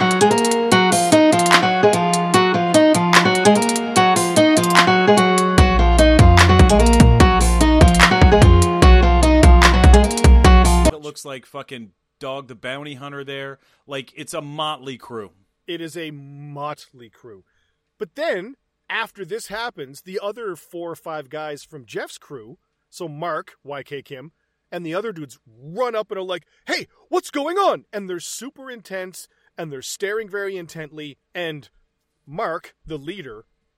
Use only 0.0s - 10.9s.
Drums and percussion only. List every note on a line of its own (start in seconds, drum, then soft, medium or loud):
0.11 closed hi-hat medium
0.21 closed hi-hat medium
0.31 closed hi-hat soft
0.38 closed hi-hat medium
0.45 closed hi-hat medium
0.51 closed hi-hat medium
0.72 closed hi-hat medium
0.92 open hi-hat medium
1.12 closed hi-hat medium
1.32 closed hi-hat soft
1.39 closed hi-hat medium
1.46 closed hi-hat medium
1.53 clap loud
1.53 closed hi-hat medium
1.93 closed hi-hat medium
2.14 closed hi-hat medium
2.34 closed hi-hat medium
2.74 closed hi-hat medium
2.95 closed hi-hat medium
3.15 clap loud
3.15 closed hi-hat medium
3.35 closed hi-hat medium
3.45 closed hi-hat medium
3.55 closed hi-hat soft
3.62 closed hi-hat medium
3.69 closed hi-hat medium
3.76 closed hi-hat medium
3.96 closed hi-hat medium
4.16 open hi-hat medium
4.36 closed hi-hat medium
4.57 closed hi-hat medium
4.64 closed hi-hat medium
4.70 closed hi-hat soft
4.77 clap loud
4.77 closed hi-hat medium
5.18 closed hi-hat medium
5.38 closed hi-hat medium
5.58 kick loud
5.58 closed hi-hat medium
5.99 closed hi-hat medium
6.19 kick medium
6.19 closed hi-hat medium
6.39 clap loud
6.39 closed hi-hat medium
6.59 kick medium
6.59 closed hi-hat medium
6.69 closed hi-hat medium
6.80 closed hi-hat soft
6.86 closed hi-hat medium
6.93 closed hi-hat medium
7.00 kick loud
7.00 closed hi-hat medium
7.20 kick loud
7.20 closed hi-hat medium
7.41 open hi-hat medium
7.61 closed hi-hat medium
7.81 kick medium
7.81 closed hi-hat soft
7.88 closed hi-hat medium
7.95 closed hi-hat medium
8.01 clap loud
8.01 closed hi-hat medium
8.22 kick medium
8.42 kick loud
8.42 closed hi-hat medium
8.62 closed hi-hat medium
8.82 kick loud
8.82 closed hi-hat medium
9.23 closed hi-hat medium
9.43 kick medium
9.43 closed hi-hat medium
9.63 clap loud
9.63 closed hi-hat medium
9.84 kick loud
9.84 closed hi-hat medium
9.94 closed hi-hat medium
10.04 closed hi-hat soft
10.11 closed hi-hat medium
10.17 closed hi-hat medium
10.24 kick medium
10.24 closed hi-hat medium
10.45 kick loud
10.45 closed hi-hat medium
10.65 open hi-hat medium
10.85 closed hi-hat medium